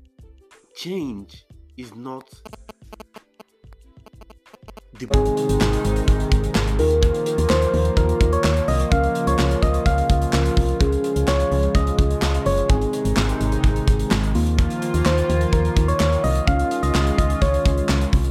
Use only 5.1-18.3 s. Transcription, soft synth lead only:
X:1
M:4/4
L:1/16
Q:1/4=127
K:Db
V:1 name="Soft synth lead"
A12 z4 | z4 c4 B3 d3 e2 | f3 d3 e2 f6 z2 | z4 d4 e6 d2 |
A12 z4 | z4 c4 B3 d3 e2 | f3 e3 e2 d6 z2 |]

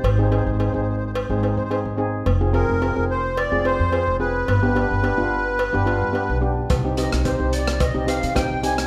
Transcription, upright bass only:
X:1
M:4/4
L:1/16
Q:1/4=108
K:Cm
V:1 name="Upright bass" clef=bass
A,,,3 A,,,2 A,,,4 A,,,2 A,,2 A,,,3 | F,,,3 F,,,2 F,,,4 F,,,2 F,,2 F,,,3 | G,,,3 G,,,2 G,,,4 G,,,2 G,,2 =B,,,3 | C,,3 C,,2 C,,4 C,,2 C,2 C,,3 |]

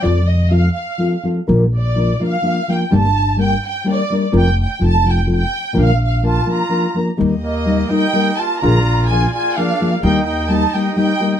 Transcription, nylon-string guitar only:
X:1
M:3/4
L:1/8
Q:1/4=126
K:Bb
V:1 name="Nylon-string guitar"
[F,CFA] z [F,CFA] z [F,CFA] [F,CFA] | [B,,D,F,B,DB] z [F,B,DB] [F,B,DB] [F,B,DB] [F,B,DB] | [G,,D,G,B,DB] z [G,B,DB] z [G,B,DB] [G,B,DB] | [F,CFB] z [F,CFA] [F,CFA] [F,CFA] z |
[B,,D,F,B,DB] z [F,B,DB] [F,B,DB] [F,B,DB] [F,B,DB] | [E,G,B,EB] z [G,B,EB] [G,B,EB] [G,B,EB] z | [B,,D,F,B,D_A] z [F,B,DA] z [F,B,DA] [F,B,DA] | [E,G,B,EG] z [G,B,EG] [G,B,EG] [G,B,EG] [G,B,EG] |]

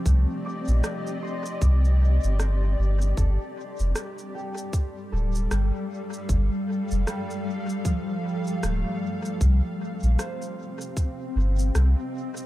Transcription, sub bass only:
X:1
M:4/4
L:1/16
Q:"Swing 16ths" 1/4=77
K:Cdor
V:1 name="Sub bass" clef=bass
C,, z2 B,,, z4 C,,3 G,,,3 G,,,2 | G,,, z2 F,,, z6 D,,,2 G,,, z3 | G,,, z2 F,,, z8 D,,, z3 | C,, z2 B,,, z6 G,,,2 C,, z3 |]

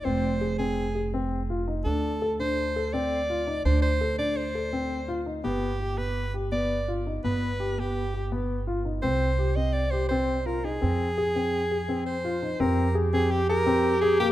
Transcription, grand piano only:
X:1
M:5/4
L:1/8
Q:1/4=167
K:Fdor
V:1 name="Grand piano"
C2 A C2 A C2 F E | D2 =A D2 A C2 F E | D2 =A D2 A C2 F E | =B,2 G B,2 G B,2 F E |
=B,2 G B,2 G B,2 F E | C2 G C2 G C2 F E | C2 A C2 A C2 F E | C2 A C2 A C2 A B, |]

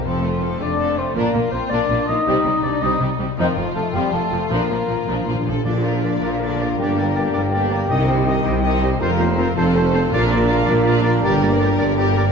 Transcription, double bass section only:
X:1
M:6/8
L:1/8
Q:3/8=108
K:Bb
V:1 name="Double bass section" clef=bass
F,,,3 F,,,3 | B,,, B,,, B,,, B,,, B,,, B,,, | C,, C,, C,, C,, C,, C,, | F,,, F,,, F,,, F,,, F,,, F,,, |
B,,, B,,, B,,, B,,, B,,, B,,, | B,,,3 B,,,3 | G,,,3 G,,,3 | C,,3 C,,3 |
F,,,3 F,,,3 | B,,,3 B,,,3 | G,,,3 G,,,3 |]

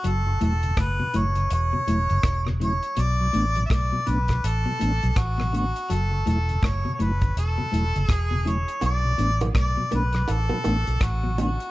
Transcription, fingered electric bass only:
X:1
M:4/4
L:1/16
Q:"Swing 16ths" 1/4=82
K:Bm
V:1 name="Fingered electric bass" clef=bass
F,,,2 E,,,2 F,,, z F,,,2 E,,, z E,,, F,,, E,,,3 z | B,,,2 A,,,2 B,,, z B,,,2 A,,, z A,,, B,,, A,,,3 z | F,,,2 E,,,2 F,,, z F,,,2 E,,, z E,,, F,,, E,,,3 z | B,,,2 A,,,2 B,,, z B,,,2 A,,, z A,,, B,,, A,,,3 z |]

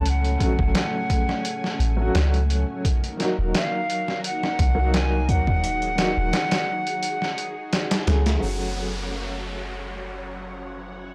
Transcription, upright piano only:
X:1
M:4/4
L:1/16
Q:"Swing 16ths" 1/4=86
K:F#m
V:1 name="Upright piano"
[F,A,CF]2 [F,A,CF]8- [F,A,CF] [F,A,CF]4- [F,A,CF] | z2 [F,^A,^DF]8- [F,A,DF] [F,A,DF]4- [F,A,DF]- | [F,^A,^DF]2 [F,A,DF]8- [F,A,DF] z3 [F,=A,CG]2 | [F,A,CF]16 |]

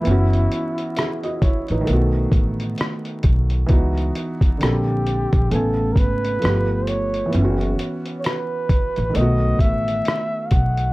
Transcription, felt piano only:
X:1
M:4/4
L:1/16
Q:"Swing 16ths" 1/4=66
K:F#dor
V:1 name="Felt piano"
z4 [Ge] [Fd] [Ec] [DB]2 z6 z | z16 | z16 |]
V:2 name="Felt piano"
[E,B,CF]8 [D,A,B,F]8 | [E,B,DF]4 [=D,^A,^B,=A]4 [C,=A,=B,g]4 [=F,A,B,=G]4 | [E,B,CEF]8 [D,A,B,F]8 |]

